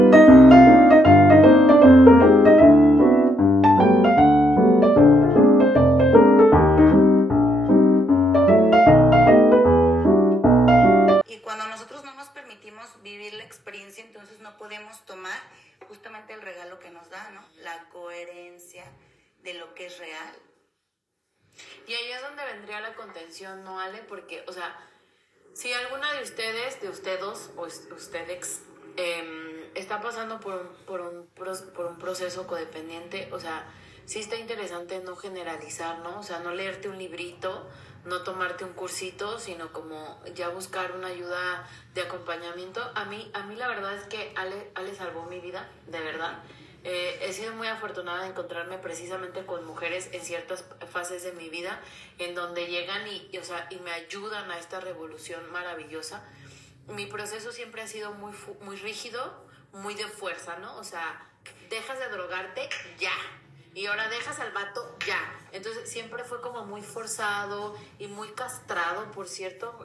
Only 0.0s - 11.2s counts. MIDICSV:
0, 0, Header, 1, 2, 480
1, 0, Start_track
1, 0, Tempo, 390625
1, 323, Time_signature, 4, 2, 24, 8
1, 13780, End_track
2, 0, Start_track
2, 0, Title_t, "Upright piano"
2, 0, Program_c, 0, 0
2, 0, Note_on_c, 0, 55, 56
2, 0, Note_on_c, 0, 59, 49
2, 0, Note_on_c, 0, 63, 48
2, 0, Note_on_c, 0, 65, 61
2, 144, Note_off_c, 0, 63, 0
2, 154, Note_on_c, 0, 75, 105
2, 163, Note_on_c, 0, 63, 80
2, 176, Note_off_c, 0, 55, 0
2, 178, Note_off_c, 0, 59, 0
2, 183, Note_off_c, 0, 65, 0
2, 337, Note_on_c, 0, 48, 73
2, 338, Note_on_c, 0, 36, 74
2, 599, Note_off_c, 0, 75, 0
2, 604, Note_off_c, 0, 63, 0
2, 626, Note_on_c, 0, 77, 102
2, 637, Note_on_c, 0, 65, 85
2, 744, Note_off_c, 0, 48, 0
2, 745, Note_off_c, 0, 36, 0
2, 817, Note_on_c, 0, 58, 54
2, 822, Note_on_c, 0, 60, 51
2, 826, Note_on_c, 0, 63, 60
2, 827, Note_on_c, 0, 62, 51
2, 1074, Note_off_c, 0, 77, 0
2, 1080, Note_off_c, 0, 65, 0
2, 1110, Note_off_c, 0, 63, 0
2, 1111, Note_on_c, 0, 75, 92
2, 1129, Note_on_c, 0, 63, 71
2, 1136, Note_off_c, 0, 58, 0
2, 1138, Note_off_c, 0, 60, 0
2, 1141, Note_off_c, 0, 62, 0
2, 1173, Note_off_c, 0, 75, 0
2, 1190, Note_off_c, 0, 63, 0
2, 1285, Note_on_c, 0, 43, 68
2, 1285, Note_on_c, 0, 77, 91
2, 1289, Note_on_c, 0, 31, 62
2, 1302, Note_on_c, 0, 65, 75
2, 1580, Note_off_c, 0, 65, 0
2, 1597, Note_on_c, 0, 75, 87
2, 1602, Note_off_c, 0, 77, 0
2, 1624, Note_on_c, 0, 63, 70
2, 1696, Note_off_c, 0, 43, 0
2, 1699, Note_off_c, 0, 31, 0
2, 1751, Note_off_c, 0, 63, 0
2, 1760, Note_on_c, 0, 58, 58
2, 1761, Note_on_c, 0, 72, 91
2, 1763, Note_on_c, 0, 60, 51
2, 1764, Note_on_c, 0, 62, 50
2, 1767, Note_off_c, 0, 75, 0
2, 1770, Note_on_c, 0, 63, 62
2, 2071, Note_off_c, 0, 62, 0
2, 2073, Note_on_c, 0, 74, 93
2, 2079, Note_off_c, 0, 72, 0
2, 2086, Note_off_c, 0, 58, 0
2, 2088, Note_off_c, 0, 60, 0
2, 2090, Note_on_c, 0, 62, 76
2, 2091, Note_off_c, 0, 63, 0
2, 2228, Note_off_c, 0, 74, 0
2, 2230, Note_on_c, 0, 72, 87
2, 2237, Note_off_c, 0, 62, 0
2, 2245, Note_on_c, 0, 41, 73
2, 2257, Note_on_c, 0, 60, 72
2, 2521, Note_off_c, 0, 72, 0
2, 2536, Note_off_c, 0, 60, 0
2, 2538, Note_on_c, 0, 70, 80
2, 2570, Note_on_c, 0, 58, 61
2, 2656, Note_off_c, 0, 41, 0
2, 2702, Note_on_c, 0, 72, 77
2, 2717, Note_off_c, 0, 58, 0
2, 2717, Note_off_c, 0, 70, 0
2, 2718, Note_on_c, 0, 63, 50
2, 2722, Note_on_c, 0, 56, 53
2, 2724, Note_on_c, 0, 65, 46
2, 2725, Note_on_c, 0, 60, 60
2, 2727, Note_on_c, 0, 67, 63
2, 2997, Note_off_c, 0, 72, 0
2, 3009, Note_off_c, 0, 60, 0
2, 3014, Note_on_c, 0, 75, 83
2, 3018, Note_off_c, 0, 63, 0
2, 3036, Note_on_c, 0, 63, 66
2, 3047, Note_off_c, 0, 56, 0
2, 3047, Note_off_c, 0, 65, 0
2, 3049, Note_off_c, 0, 67, 0
2, 3172, Note_on_c, 0, 76, 77
2, 3177, Note_off_c, 0, 75, 0
2, 3189, Note_off_c, 0, 63, 0
2, 3198, Note_on_c, 0, 64, 56
2, 3205, Note_on_c, 0, 38, 63
2, 3615, Note_off_c, 0, 38, 0
2, 3662, Note_off_c, 0, 64, 0
2, 3672, Note_on_c, 0, 59, 54
2, 3677, Note_on_c, 0, 60, 48
2, 3680, Note_on_c, 0, 62, 49
2, 3680, Note_on_c, 0, 66, 60
2, 3681, Note_on_c, 0, 64, 48
2, 3924, Note_off_c, 0, 76, 0
2, 4001, Note_off_c, 0, 59, 0
2, 4003, Note_off_c, 0, 60, 0
2, 4005, Note_off_c, 0, 62, 0
2, 4005, Note_off_c, 0, 64, 0
2, 4005, Note_off_c, 0, 66, 0
2, 4159, Note_on_c, 0, 43, 68
2, 4469, Note_on_c, 0, 81, 91
2, 4572, Note_off_c, 0, 43, 0
2, 4632, Note_off_c, 0, 81, 0
2, 4633, Note_on_c, 0, 54, 50
2, 4643, Note_on_c, 0, 55, 45
2, 4643, Note_on_c, 0, 59, 58
2, 4645, Note_on_c, 0, 57, 46
2, 4670, Note_on_c, 0, 79, 75
2, 4955, Note_off_c, 0, 79, 0
2, 4962, Note_off_c, 0, 54, 0
2, 4966, Note_off_c, 0, 55, 0
2, 4967, Note_off_c, 0, 59, 0
2, 4967, Note_on_c, 0, 77, 87
2, 4968, Note_off_c, 0, 57, 0
2, 5120, Note_on_c, 0, 38, 58
2, 5121, Note_off_c, 0, 77, 0
2, 5134, Note_on_c, 0, 78, 80
2, 5533, Note_off_c, 0, 38, 0
2, 5606, Note_on_c, 0, 54, 48
2, 5608, Note_on_c, 0, 57, 46
2, 5609, Note_on_c, 0, 55, 48
2, 5609, Note_on_c, 0, 59, 57
2, 5866, Note_off_c, 0, 78, 0
2, 5924, Note_on_c, 0, 74, 85
2, 5928, Note_off_c, 0, 54, 0
2, 5930, Note_off_c, 0, 55, 0
2, 5930, Note_off_c, 0, 57, 0
2, 5930, Note_off_c, 0, 59, 0
2, 6080, Note_off_c, 0, 74, 0
2, 6093, Note_on_c, 0, 34, 67
2, 6093, Note_on_c, 0, 50, 70
2, 6109, Note_on_c, 0, 72, 68
2, 6395, Note_off_c, 0, 72, 0
2, 6423, Note_on_c, 0, 65, 55
2, 6500, Note_off_c, 0, 50, 0
2, 6501, Note_off_c, 0, 34, 0
2, 6570, Note_off_c, 0, 65, 0
2, 6570, Note_on_c, 0, 56, 52
2, 6577, Note_on_c, 0, 58, 48
2, 6580, Note_on_c, 0, 60, 46
2, 6584, Note_on_c, 0, 62, 59
2, 6584, Note_on_c, 0, 68, 66
2, 6872, Note_off_c, 0, 68, 0
2, 6880, Note_on_c, 0, 72, 79
2, 6891, Note_off_c, 0, 56, 0
2, 6895, Note_off_c, 0, 58, 0
2, 6896, Note_off_c, 0, 60, 0
2, 6898, Note_off_c, 0, 62, 0
2, 7039, Note_off_c, 0, 72, 0
2, 7062, Note_on_c, 0, 29, 64
2, 7070, Note_on_c, 0, 74, 78
2, 7355, Note_off_c, 0, 74, 0
2, 7366, Note_on_c, 0, 72, 77
2, 7466, Note_off_c, 0, 29, 0
2, 7522, Note_off_c, 0, 72, 0
2, 7525, Note_on_c, 0, 56, 54
2, 7530, Note_on_c, 0, 60, 50
2, 7532, Note_on_c, 0, 58, 46
2, 7534, Note_on_c, 0, 62, 58
2, 7551, Note_on_c, 0, 70, 71
2, 7837, Note_off_c, 0, 70, 0
2, 7849, Note_on_c, 0, 69, 84
2, 7850, Note_off_c, 0, 56, 0
2, 7852, Note_off_c, 0, 60, 0
2, 7853, Note_off_c, 0, 58, 0
2, 7854, Note_off_c, 0, 62, 0
2, 8004, Note_off_c, 0, 69, 0
2, 8015, Note_on_c, 0, 39, 72
2, 8026, Note_on_c, 0, 67, 62
2, 8314, Note_off_c, 0, 67, 0
2, 8326, Note_on_c, 0, 63, 81
2, 8423, Note_off_c, 0, 39, 0
2, 8423, Note_off_c, 0, 63, 0
2, 8487, Note_on_c, 0, 55, 56
2, 8496, Note_on_c, 0, 60, 48
2, 8501, Note_on_c, 0, 63, 61
2, 8811, Note_off_c, 0, 55, 0
2, 8816, Note_off_c, 0, 60, 0
2, 8818, Note_off_c, 0, 63, 0
2, 8966, Note_on_c, 0, 34, 64
2, 9379, Note_off_c, 0, 34, 0
2, 9442, Note_on_c, 0, 55, 51
2, 9445, Note_on_c, 0, 60, 48
2, 9453, Note_on_c, 0, 63, 58
2, 9770, Note_off_c, 0, 55, 0
2, 9771, Note_off_c, 0, 60, 0
2, 9775, Note_off_c, 0, 63, 0
2, 9934, Note_on_c, 0, 42, 70
2, 10253, Note_on_c, 0, 74, 85
2, 10344, Note_off_c, 0, 42, 0
2, 10408, Note_off_c, 0, 74, 0
2, 10412, Note_on_c, 0, 54, 52
2, 10417, Note_on_c, 0, 57, 47
2, 10419, Note_on_c, 0, 76, 72
2, 10422, Note_on_c, 0, 64, 56
2, 10713, Note_off_c, 0, 76, 0
2, 10720, Note_on_c, 0, 77, 96
2, 10735, Note_off_c, 0, 54, 0
2, 10738, Note_off_c, 0, 57, 0
2, 10740, Note_off_c, 0, 64, 0
2, 10881, Note_off_c, 0, 77, 0
2, 10887, Note_on_c, 0, 51, 58
2, 10888, Note_on_c, 0, 35, 64
2, 10902, Note_on_c, 0, 75, 66
2, 11194, Note_off_c, 0, 75, 0
2, 11208, Note_on_c, 0, 77, 89
2, 11301, Note_off_c, 0, 35, 0
2, 11301, Note_off_c, 0, 51, 0
2, 11366, Note_off_c, 0, 77, 0
2, 11373, Note_on_c, 0, 57, 49
2, 11376, Note_on_c, 0, 59, 49
2, 11376, Note_on_c, 0, 63, 47
2, 11382, Note_on_c, 0, 67, 53
2, 11393, Note_on_c, 0, 75, 77
2, 11680, Note_off_c, 0, 75, 0
2, 11693, Note_on_c, 0, 71, 82
2, 11696, Note_off_c, 0, 57, 0
2, 11698, Note_off_c, 0, 59, 0
2, 11698, Note_off_c, 0, 63, 0
2, 11701, Note_off_c, 0, 67, 0
2, 11852, Note_on_c, 0, 40, 65
2, 12131, Note_off_c, 0, 71, 0
2, 12264, Note_off_c, 0, 40, 0
2, 12339, Note_on_c, 0, 55, 53
2, 12344, Note_on_c, 0, 62, 46
2, 12349, Note_on_c, 0, 64, 49
2, 12351, Note_on_c, 0, 66, 57
2, 12660, Note_off_c, 0, 55, 0
2, 12662, Note_off_c, 0, 62, 0
2, 12664, Note_off_c, 0, 64, 0
2, 12665, Note_off_c, 0, 66, 0
2, 12823, Note_on_c, 0, 47, 64
2, 12824, Note_on_c, 0, 35, 67
2, 13121, Note_on_c, 0, 77, 92
2, 13229, Note_off_c, 0, 47, 0
2, 13230, Note_off_c, 0, 35, 0
2, 13297, Note_on_c, 0, 55, 52
2, 13300, Note_on_c, 0, 62, 46
2, 13308, Note_on_c, 0, 64, 46
2, 13310, Note_on_c, 0, 66, 57
2, 13565, Note_off_c, 0, 77, 0
2, 13616, Note_on_c, 0, 74, 92
2, 13619, Note_off_c, 0, 55, 0
2, 13620, Note_off_c, 0, 62, 0
2, 13624, Note_off_c, 0, 64, 0
2, 13625, Note_off_c, 0, 66, 0
2, 13771, Note_off_c, 0, 74, 0
2, 13780, End_track
0, 0, End_of_file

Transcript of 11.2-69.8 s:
y cuando nosotros no nos permitimos vivir la experiencia entonces no podemos tomar justamente el regalo que nos da no la coherencia de lo que es real y ahí es donde vendría la contención, ¿no, Ale? Porque, o sea, si alguna de ustedes, de ustedes o ustedes, em, está pasando por, por, un, por un proceso codependiente, o sea, sí está interesante no generalizar, ¿no? O sea, no leerte un librito, no tomarte un cursito, sino como ya buscar una ayuda de acompañamiento. A mí, a mí la verdad es que Ale, Ale salvó mi vida, de verdad. Eh, he sido muy afortunada de encontrarme precisamente con mujeres en ciertas fases de mi vida en donde llegan y, o sea, y me ayudan a esta revolución maravillosa. Mi proceso siempre ha sido muy, muy rígido, muy de fuerza, ¿no? O sea, dejas de drogarte ya. Y ahora dejas al vato ya. Entonces siempre fue como muy forzado y muy castrado, por cierto,